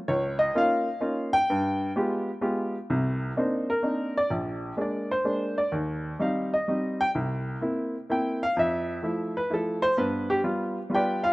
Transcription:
X:1
M:3/4
L:1/8
Q:"Swing" 1/4=127
K:Cm
V:1 name="Upright piano"
_d e f3 g- | g2 z4 | z2 c B2 d | z2 d c2 d |
z2 f e2 g | z4 g f | =e3 =B =A c | =B G z2 [GBdg] [Ff] |]
V:2 name="Upright piano"
_D,,2 [B,_DEF] z [B,DEF] z | G,,2 [A,=B,FG] z [A,B,FG] z | [C,,C,]2 [B,CDE] z [B,CDE] z | B,,,2 [A,B,D] z [A,B,D] z |
E,,2 [G,CE] z [G,CE] z | C,,2 [B,C=E] z [B,CE] z | F,,2 [F,=A,=E] z [F,A,E] z | [G,,=B,]2 [G,B,F] z [G,B,F] z |]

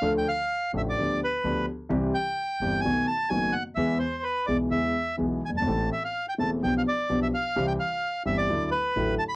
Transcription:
X:1
M:4/4
L:1/16
Q:1/4=128
K:Ephr
V:1 name="Bandoneon"
f g f4 e d3 B4 z2 | z2 g6 ^g2 a2 g2 ^f2 | e2 c2 B2 d2 e4 z2 ^g a- | a2 e f2 g a2 g f d3 e f2- |
f g f4 e d3 B4 a b |]
V:2 name="Grand piano" clef=bass
[D,,D,F,A,DA]2 z4 [A,,,A,,F,A,DA]2 [D,,D,F,B,DG]2 z2 [D,,D,F,B,DG]2 z2 | [C,,C,E,G,CG]2 z4 [G,,,G,,E,G,CG]2 [B,,,B,,^D,A,B,^F]2 z2 [^F,,,^F,,D,A,B,F]2 z2 | [E,,E,^G,B,^G]2 z4 [B,,,B,,E,G,B,G]2 [E,,E,G,B,G]2 z2 [B,,,B,,E,G,B,G]2 z/2 ^F,,,/2 =G,,,/2 ^G,,,/2 | [A,,,A,,E,A,CA]2 z4 [E,,,E,,E,A,CA]2 [B,,,B,,F,B,DG]2 z2 [B,,,B,,F,B,DG]2 z2 |
[C,,C,E,G,CG]2 z4 [G,,,G,,E,G,CG]2 [D,,D,^F,A,E]2 z2 [A,,,A,,D,F,A,E]2 z2 |]
V:3 name="Upright bass" clef=bass
D,,3/2 z4 z/2 A,,,3/2 z/2 D,,3/2 z2 z/2 D,,3/2 z2 z/2 | C,,3/2 z4 z/2 G,,,3/2 z/2 B,,,3/2 z2 z/2 ^F,,,3/2 z2 z/2 | E,,3/2 z4 z/2 B,,,3/2 z/2 E,,3/2 z2 z/2 B,,,3/2 z ^F,,,/2 G,,,/2 ^G,,,/2 | A,,,3/2 z4 z/2 E,,,3/2 z/2 B,,,3/2 z2 z/2 B,,,3/2 z2 z/2 |
C,,3/2 z4 z/2 G,,,3/2 z/2 D,,3/2 z2 z/2 A,,,3/2 z2 z/2 |]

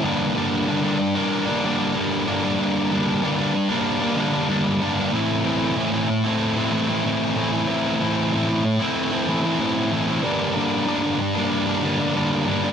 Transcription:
X:1
M:4/4
L:1/16
Q:1/4=94
K:Gdor
V:1 name="Distorted electric guitar"
[G,,D,G,B,D]2 [D,G,B,D]2 [G,,D,G,B,D] [G,B,D]2 [G,B,D]2 [G,B,D] [D,G,B,D] [G,B,D] [G,,D,G,B,D]2 [D,G,B,D] [G,B,D] | [G,,D,G,B,D]2 [D,G,B,D]2 [G,,D,G,B,D] [G,B,D]2 [G,B,D]2 [G,B,D] [D,G,B,D] [G,B,D] [G,,D,G,B,D]2 [D,G,B,D] [G,B,D] | [A,,E,A,CE]2 [E,A,CE]2 [A,,E,A,CE] [A,CE]2 [A,CE]2 [A,CE] [E,A,CE] [A,CE] [A,,E,A,CE]2 [E,A,CE] [A,CE] | [A,,E,A,CE]2 [E,A,CE]2 [A,,E,A,CE] [A,CE]2 [A,CE]2 [A,CE] [E,A,CE] [A,CE] [A,,E,A,CE]2 [E,A,CE] [A,CE] |
[G,,D,G,B,D]2 [D,G,B,D]2 [G,,D,G,B,D] [G,B,D]2 [G,B,D]2 [G,B,D] [D,G,B,D] [G,B,D] [G,,D,G,B,D]2 [D,G,B,D] [G,B,D] |]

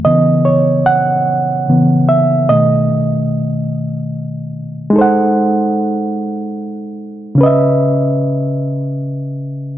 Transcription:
X:1
M:6/8
L:1/8
Q:3/8=49
K:C#m
V:1 name="Reed electric piano"
d c f2 z e | d4- d z | [G,DA^Bf]6 | [C,CBde]6 |]
V:2 name="Reed electric piano" clef=bass
[C,E,B,]4 [C,E,B,] z | [B,,D,A,]6 | z6 | z6 |]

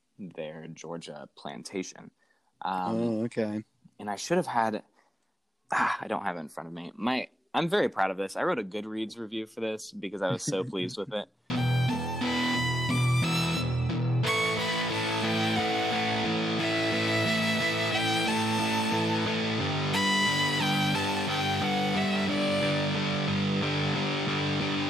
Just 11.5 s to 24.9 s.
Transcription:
X:1
M:4/4
L:1/8
Q:1/4=90
K:Ador
V:1 name="Violin"
g a b2 d' e' z2 | ^c' b a g f2 z e- | e3 g a3 z | z b2 g a g f e |
d2 z6 |]
V:2 name="Distorted electric guitar" clef=bass
[E,,B,,] [E,,B,,] [E,,B,,E,] [E,,B,,] [E,,B,,] [E,,B,,E,] [E,,B,,] [E,,B,,] | [A,,E,A,] [A,,E,A,] [A,,E,A,] [A,,E,A,] [A,,E,A,] [A,,E,A,] [A,,E,A,] [A,,E,A,] | [A,,E,A,] [A,,E,A,] [A,,E,A,] [A,,E,A,] [A,,E,A,] [A,,E,A,] [A,,E,A,] [A,,E,A,] | [G,,D,G,] [G,,D,G,] [G,,D,G,] [G,,D,G,] [G,,D,G,] [G,,D,G,] [G,,D,G,] [G,,D,G,] |
[G,,D,G,] [G,,D,G,] [G,,D,G,] [G,,D,G,] [G,,D,G,] [G,,D,G,] [G,,D,G,] [G,,D,G,] |]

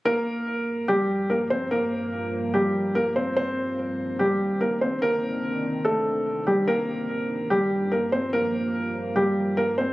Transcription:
X:1
M:4/4
L:1/8
Q:1/4=145
K:Gm
V:1 name="Upright piano"
[B,B]4 [G,G]2 [B,B] [Cc] | [B,B]4 [G,G]2 [B,B] [Cc] | [Cc]4 [G,G]2 [B,B] [Cc] | [B,B]4 [A,A]3 [G,G] |
[B,B]4 [G,G]2 [B,B] [Cc] | [B,B]4 [G,G]2 [B,B] [Cc] |]
V:2 name="Ambient pad" clef=bass
[G,,F,B,]8- | [G,,F,B,]8 | [E,CD]8- | [E,CD]8 |
[G,,F,B,]8- | [G,,F,B,]8 |]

